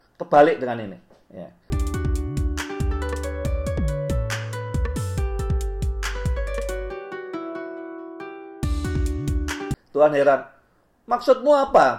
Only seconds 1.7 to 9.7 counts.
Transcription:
1.70 1.93 D2 loud
1.70 3.29 D4 loud
1.70 3.04 E4 medium
1.70 2.00 G4 medium
1.70 kick loud
1.70 closed hi-hat medium
1.80 closed hi-hat medium
1.87 closed hi-hat medium
1.94 2.04 D2 loud
1.94 2.75 F#4 medium
1.94 closed hi-hat medium
2.05 2.28 D2 loud
2.05 kick loud
2.15 closed hi-hat medium
2.26 2.37 D3 loud
2.37 2.58 D2 loud
2.37 kick medium
2.37 closed hi-hat medium
2.59 clap loud
2.59 closed hi-hat medium
2.69 5.05 G4 medium
2.80 3.42 D2 loud
2.80 kick loud
2.80 closed hi-hat medium
2.91 4.09 A4 medium
3.02 3.88 B4 medium
3.02 closed hi-hat soft
3.09 cross-stick medium
3.09 closed hi-hat soft
3.16 closed hi-hat medium
3.23 3.51 C#5 medium
3.23 closed hi-hat medium
3.45 3.66 D2 loud
3.45 3.72 D5 medium
3.45 kick loud
3.45 closed hi-hat medium
3.66 3.77 D2 loud
3.66 5.58 C#5 medium
3.66 closed hi-hat medium
3.77 4.08 D3 loud
3.77 kick loud
3.88 4.53 B4 medium
3.88 closed hi-hat medium
4.10 4.72 A2 loud
4.10 4.96 A4 medium
4.10 kick medium
4.10 closed hi-hat medium
4.31 clap loud
4.31 closed hi-hat medium
4.53 6.15 B4 medium
4.53 closed hi-hat medium
4.74 4.95 D2 loud
4.74 kick medium
4.74 closed hi-hat medium
4.85 cross-stick medium
4.96 5.17 F#2 loud
4.96 5.39 A4 medium
4.96 open hi-hat medium
5.18 5.38 G1 loud
5.18 6.75 G4 loud
5.18 kick loud
5.18 closed hi-hat medium
5.39 5.50 G1 loud
5.39 7.59 A4 medium
5.39 closed hi-hat medium
5.50 5.81 G1 loud
5.50 kick loud
5.61 closed hi-hat medium
5.82 6.24 G1 loud
5.82 kick medium
5.82 closed hi-hat medium
6.04 clap loud
6.04 closed hi-hat medium
6.15 8.20 B4 medium
6.26 6.88 G1 loud
6.26 kick loud
6.26 closed hi-hat medium
6.36 6.53 C#5 medium
6.47 8.32 D5 medium
6.47 closed hi-hat soft
6.54 cross-stick medium
6.54 closed hi-hat medium
6.62 closed hi-hat medium
6.69 6.96 F#4 medium
6.69 closed hi-hat medium
6.90 7.18 G4 medium
7.12 7.55 F#4 medium
7.33 9.74 E4 medium
7.55 8.26 F#4 medium
8.20 8.90 G4 medium
8.63 8.84 D2 loud
8.63 9.74 D4 loud
8.63 kick loud
8.63 closed hi-hat medium
8.63 crash loud
8.84 8.95 D2 loud
8.84 9.66 F#4 medium
8.84 closed hi-hat medium
8.95 9.18 D2 loud
8.95 kick loud
9.06 closed hi-hat medium
9.17 9.27 D3 loud
9.28 9.48 D2 loud
9.28 kick medium
9.28 closed hi-hat medium
9.49 clap loud
9.49 closed hi-hat medium
9.60 9.74 G4 medium
9.71 9.74 D2 loud
9.71 kick loud
9.71 closed hi-hat medium

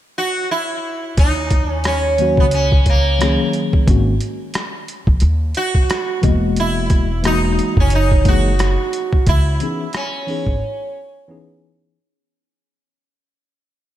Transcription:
0.18 0.51 F#4 medium
0.51 1.19 E4 medium
1.17 2.34 D#2 medium
1.17 1.71 D#4 medium
1.17 kick loud
1.17 closed hi-hat medium
1.50 kick medium
1.50 closed hi-hat medium
1.71 1.86 C#4 medium
1.84 2.35 C#4 medium
1.84 cross-stick loud
1.84 closed hi-hat medium
2.18 2.44 D#3 medium
2.18 2.44 F#3 medium
2.18 2.45 A#3 medium
2.18 2.45 C#4 medium
2.18 2.46 F#4 medium
2.18 closed hi-hat medium
2.37 3.35 C#2 medium
2.37 2.45 B3 medium
2.37 kick medium
2.51 2.85 C#4 medium
2.51 closed hi-hat medium
2.72 kick medium
2.86 3.51 A#3 medium
2.86 kick medium
2.86 closed hi-hat medium
3.19 3.85 D#3 medium
3.19 3.88 F#3 medium
3.19 3.87 A#3 medium
3.19 3.88 C#4 medium
3.19 3.89 G#4 medium
3.19 cross-stick loud
3.19 closed hi-hat medium
3.53 closed hi-hat medium
3.73 kick medium
3.86 4.17 G#1 medium
3.86 4.12 D#3 medium
3.86 4.12 G#3 medium
3.86 4.13 A#3 medium
3.86 4.13 C#4 medium
3.86 4.14 F#4 medium
3.86 kick loud
3.86 closed hi-hat medium
4.21 closed hi-hat medium
4.54 cross-stick loud
4.54 closed hi-hat medium
4.88 closed hi-hat medium
5.07 5.20 A#1 medium
5.07 kick medium
5.20 5.51 D#2 medium
5.20 closed hi-hat medium
5.55 6.20 F#4 medium
5.55 closed hi-hat medium
5.75 kick medium
5.90 cross-stick loud
5.90 closed hi-hat medium
6.22 7.57 E1 medium
6.22 7.05 E3 medium
6.22 6.31 G3 medium
6.22 7.06 A#3 medium
6.22 7.07 F#4 medium
6.22 7.07 D#5 medium
6.22 kick medium
6.22 closed hi-hat medium
6.29 7.09 G#3 medium
6.56 7.26 E4 medium
6.56 closed hi-hat medium
6.90 kick medium
6.90 closed hi-hat medium
7.22 7.73 E3 medium
7.22 7.73 G#3 medium
7.22 7.74 A#3 medium
7.22 7.74 D#4 medium
7.22 7.75 F#4 medium
7.22 cross-stick medium
7.22 closed hi-hat medium
7.26 7.75 D#4 medium
7.59 closed hi-hat medium
7.77 8.74 F#1 medium
7.77 7.94 C#4 medium
7.77 kick medium
7.90 closed hi-hat medium
7.95 8.28 D#4 medium
8.11 kick medium
8.24 8.50 E3 medium
8.24 8.51 G#3 medium
8.24 8.51 A#3 medium
8.24 8.52 D#4 medium
8.24 9.28 F#4 loud
8.24 8.52 G#4 medium
8.24 kick medium
8.24 closed hi-hat medium
8.59 cross-stick loud
8.59 closed hi-hat loud
8.93 closed hi-hat medium
9.13 kick medium
9.27 9.56 C#2 medium
9.27 9.91 E4 medium
9.27 kick loud
9.27 closed hi-hat medium
9.60 9.85 E3 medium
9.60 9.86 B3 medium
9.60 9.86 C#4 medium
9.60 9.87 D#4 medium
9.60 9.87 G#4 medium
9.60 closed hi-hat medium
9.93 11.26 C#4 medium
9.93 cross-stick loud
9.93 closed hi-hat medium
10.27 10.53 E3 medium
10.27 10.53 B3 medium
10.27 10.54 C#4 medium
10.27 10.54 D#4 medium
10.27 10.54 G#4 medium
10.27 open hi-hat soft
10.46 10.59 G#1 medium
10.46 kick medium
11.28 11.96 E3 medium
11.28 11.96 B3 medium
11.28 11.97 C#4 medium
11.28 11.97 D#4 medium
11.28 11.98 G#4 loud

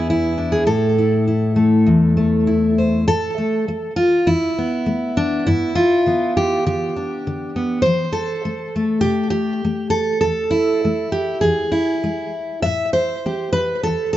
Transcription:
0.00 0.67 E2 medium
0.00 0.63 B3 medium
0.00 0.36 D4 soft
0.00 0.38 G#4 medium
0.10 0.68 E4 medium
0.38 0.63 D4 soft
0.52 0.66 G#4 medium
0.67 1.87 A2 medium
0.67 3.06 A4 medium
0.98 1.26 E4 soft
1.27 2.46 E4 soft
1.56 2.16 A3 medium
1.86 3.08 E2 medium
2.17 3.04 A3 medium
2.47 3.04 E4 soft
2.78 3.04 C5 soft
3.07 3.62 A2 medium
3.07 3.96 A4 loud
3.38 3.67 A3 soft
3.68 4.22 A3 medium
3.96 4.27 F4 loud
4.27 4.81 E2 medium
4.27 5.45 E4 medium
4.58 5.75 B3 soft
4.86 5.41 A3 medium
5.17 5.47 D4 medium
5.47 6.01 G2 medium
5.47 6.36 E4 loud
5.75 6.95 F4 medium
6.06 6.60 D3 medium
6.06 7.55 B3 soft
6.37 6.65 G4 medium
6.66 7.20 D3 medium
6.66 7.82 G4 medium
6.96 7.82 D4 soft
7.27 7.80 D3 medium
7.56 7.82 B3 medium
7.82 8.39 F3 medium
7.82 8.73 C5 loud
8.12 9.00 A4 loud
8.45 8.75 A3 medium
8.76 9.63 A3 soft
9.01 9.58 C3 medium
9.01 9.29 G4 loud
9.30 9.90 G4 loud
9.65 10.18 A3 medium
9.90 10.20 A4 medium
10.21 10.78 E2 medium
10.21 11.12 A4 loud
10.51 11.42 E4 medium
10.85 11.38 A3 medium
11.12 11.41 G4 medium
11.41 11.98 E2 medium
11.41 12.33 G#4 medium
11.72 12.62 E4 medium
12.04 12.59 G#3 medium
12.62 13.20 A2 medium
12.62 12.93 E5 loud
12.93 14.15 C5 loud
13.26 13.80 C4 medium
13.26 13.52 G4 soft
13.53 13.83 B4 loud
13.83 14.17 E2 medium
13.83 14.12 A4 loud
14.13 14.17 A4 medium

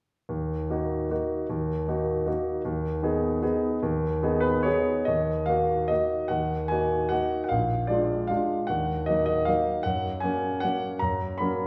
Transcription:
0.29 0.69 D#2 soft
0.70 1.07 A#3 soft
0.70 1.07 D#4 soft
0.70 1.07 F#4 soft
1.10 1.46 A#3 soft
1.10 1.46 D#4 soft
1.10 1.46 F#4 soft
1.50 1.87 D#2 soft
1.88 2.23 A#3 soft
1.88 2.23 D#4 soft
1.88 2.24 F#4 soft
2.26 2.61 A#3 soft
2.26 2.61 D#4 soft
2.26 2.61 F#4 soft
2.65 3.01 D#2 soft
3.03 3.38 B3 soft
3.03 3.38 D#4 soft
3.03 3.39 G#4 soft
3.42 3.79 B3 soft
3.42 3.79 D#4 soft
3.42 3.79 G#4 soft
3.83 4.22 D#2 soft
4.23 4.62 B3 soft
4.23 4.62 D#4 soft
4.23 4.62 G#4 soft
4.40 4.64 B4 medium
4.63 5.04 B3 soft
4.63 5.04 D#4 soft
4.63 5.04 G#4 soft
4.63 5.07 C#5 medium
5.05 5.47 D#2 soft
5.05 5.47 D#5 medium
5.46 5.86 A#3 soft
5.46 5.86 D#4 soft
5.46 5.87 F#4 soft
5.46 5.89 F5 medium
5.88 6.27 A#3 soft
5.88 6.27 D#4 soft
5.88 6.27 F#4 soft
5.88 6.29 D#5 medium
6.28 6.69 D#2 soft
6.28 6.69 F#5 medium
6.68 7.07 A#3 soft
6.68 7.08 D#4 soft
6.68 7.08 F#4 soft
6.68 7.10 G#5 medium
7.09 7.46 A#3 soft
7.09 7.47 D#4 soft
7.09 7.47 F#4 soft
7.09 7.42 F#5 medium
7.44 7.51 F#5 soft
7.49 7.89 A#1 soft
7.49 7.89 F5 medium
7.87 8.26 G#3 soft
7.87 8.26 D4 soft
7.87 8.26 F4 soft
7.87 8.28 D5 medium
8.27 8.65 G#3 soft
8.27 8.65 D4 soft
8.27 8.65 F4 soft
8.27 8.68 F5 medium
8.67 9.07 D#2 soft
8.67 9.07 F#5 medium
9.06 9.44 F#3 soft
9.06 9.44 A#3 soft
9.06 9.44 D#4 soft
9.06 9.24 D#5 medium
9.26 9.46 D#5 medium
9.45 9.81 F#3 soft
9.45 9.82 A#3 soft
9.45 9.82 D#4 soft
9.45 9.84 F5 medium
9.83 10.22 F#2 soft
9.83 10.22 F#5 medium
10.20 10.59 F#3 soft
10.20 10.59 A#3 soft
10.20 10.59 C#4 soft
10.20 10.61 G#5 medium
10.60 10.98 F#3 soft
10.60 10.98 A#3 soft
10.60 10.99 C#4 soft
10.60 11.01 F#5 medium
10.99 11.39 F#2 soft
10.99 11.39 A#5 medium
11.38 11.66 F#3 soft
11.38 11.66 A#3 soft
11.38 11.66 C#4 soft
11.38 11.66 B5 medium

